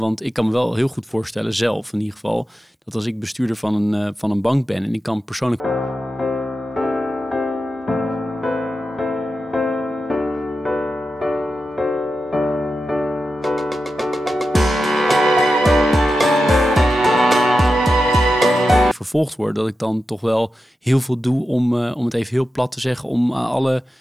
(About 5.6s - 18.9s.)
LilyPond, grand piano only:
<<
  \new Staff \with { instrumentName = "Grand piano" } { \time 4/4 \key d \mixolydian \tempo 4 = 108 << { <a' fis''>16 r2. r8. | r1 | r1 | r2. d''8 <fis' fis''>8~ |
<fis' fis''>4 <fis' fis''>8 <fis' fis''>8 <d' d''>4 <d' d''>8 <c' c''>8 | <d' d''>8 <a' a''>4. r4 d''8 <fis' fis''>8 | } \\ { <c' e' g' c''>4 <c' e' g' c''>4 <c' d' e' g' a'>4 <c' e' g' c''>4 | <c' e' a' c''>4 <c' e' a' b'>4 <c' e' a' c''>4 <c' e' a' c''>4 | <d' fis' a' d''>4 <d' fis' a' b'>4 <d' fis' a' d''>4 <d' fis' a' c''>4 | <d' fis' a' d''>4 <d' fis' a' d''>4 <d' fis' a' b'>4 <d' fis' a'>4 |
r1 | r1 | } >> }
  \new Staff \with { instrumentName = "Grand piano" } { \clef bass \time 4/4 \key d \mixolydian <c, c>1 | <a,, a,>1 | <d, d>1 | <d, d>1 |
<fis a d'>4. r2 r8 | r8 <fis b d'>4. r4 <fis b d'>8 <g a b>8 | }
>>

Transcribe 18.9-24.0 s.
vervolgd worden, dat ik dan toch wel heel veel doe om, om het even heel plat te zeggen, om alle